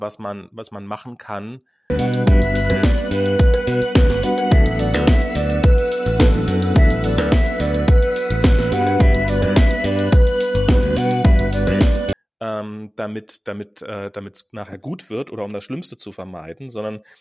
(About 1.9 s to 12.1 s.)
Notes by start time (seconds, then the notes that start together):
Already playing: G3 B3 D4 F#4 B4 F#6
1.99 B2 F#5, open hi-hat, cabasa
2.14 closed hi-hat, cabasa
2.26 G2 G3 B3 D4 F#4 B4 E5, kick, closed hi-hat, cabasa
2.42 G1, closed hi-hat, cabasa
2.55 open hi-hat, cabasa
2.70 G2, closed hi-hat, cowbell, cabasa
2.83 D5, kick, snare, closed hi-hat, cabasa
2.98 closed hi-hat, cabasa
3.11 G2 B4, open hi-hat, cabasa
3.26 closed hi-hat, cabasa
3.39 kick, closed hi-hat, cabasa
3.54 closed hi-hat, cowbell, cabasa
3.67 B2, open hi-hat, cabasa
3.82 muted picked electric bass stroke, closed hi-hat, cabasa
3.95 D2 B4, kick, snare, closed hi-hat, cabasa
4.10 G1, snare, closed hi-hat, cabasa
4.23 G3 B3 D4 F#4 B4 F#5, open hi-hat, cabasa
4.38 closed hi-hat, cowbell, cabasa
4.51 D2 F#3 B3 D4 E4 A4 B4 E5 E6, kick, closed hi-hat, cabasa
4.66 A1, closed hi-hat, cabasa
4.79 D5, open hi-hat, cabasa
4.94 D2, closed hi-hat, cowbell, cabasa
5.07 E5, kick, snare, closed hi-hat, cabasa
5.22 closed hi-hat, cabasa
5.35 D2 D5, open hi-hat, cabasa
5.50 closed hi-hat, cabasa
5.63 B4, kick, closed hi-hat, cabasa
5.78 closed hi-hat, cabasa
5.92 open hi-hat, cabasa
6.06 A1, closed hi-hat, cabasa
6.19 F#3 B3 D4 E4 A4 B4, kick, snare, closed hi-hat, cabasa
6.34 A1, closed hi-hat, cabasa
6.48 F#2, open hi-hat, cabasa
6.62 closed hi-hat, cabasa
6.75 D2 F#3 B3 D4 E4 A4 E5, kick, closed hi-hat, cabasa
6.90 A1, closed hi-hat, cabasa
6.98 E5
7.04 D5, open hi-hat, cabasa
7.18 D2, closed hi-hat, cowbell, cabasa
7.32 E5, kick, snare, closed hi-hat, cabasa
7.46 closed hi-hat, cabasa
7.60 D2 D5, open hi-hat, cabasa
7.74 closed hi-hat, cabasa
7.88 B4, kick, closed hi-hat, cabasa
8.03 closed hi-hat, cabasa
8.16 open hi-hat, cabasa
8.30 A1, closed hi-hat, cabasa
8.44 B4, kick, snare, closed hi-hat, cabasa
8.58 A1, snare, closed hi-hat, cabasa
8.72 G2 G3 B3 D4 F#4 B4 F#5 F#6, open hi-hat, cabasa
8.87 closed hi-hat, cowbell, cabasa
8.99 G2 G3 B3 D4 F#4 B4 E5, kick, closed hi-hat, cabasa
9.14 G1, closed hi-hat, cabasa
9.28 D5, open hi-hat, cabasa
9.42 G2, closed hi-hat, cowbell, cabasa
9.56 E5, kick, snare, closed hi-hat, cabasa
9.71 closed hi-hat, cabasa
9.84 G2 D5, open hi-hat, cabasa
9.99 closed hi-hat, cabasa
10.12 B4, kick, closed hi-hat, cabasa
10.27 closed hi-hat, cabasa
10.40 open hi-hat, cabasa
10.55 G1, closed hi-hat, cabasa
10.68 G3 B3 D4 F#4 B4, kick, snare, closed hi-hat, cabasa
10.83 D2, closed hi-hat, cabasa
10.96 B2 F#5, open hi-hat, cabasa
11.11 closed hi-hat, cabasa
11.24 G2 G3 B3 D4 F#4 B4 E5, kick, closed hi-hat, cabasa
11.39 G1, closed hi-hat, cabasa
11.53 D5, open hi-hat, cabasa
11.67 G2, closed hi-hat, cowbell, cabasa
11.81 D5, kick, snare, closed hi-hat, cabasa
11.95 closed hi-hat, cabasa
12.09 G2, open hi-hat, cabasa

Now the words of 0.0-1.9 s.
was man, was man machen kann,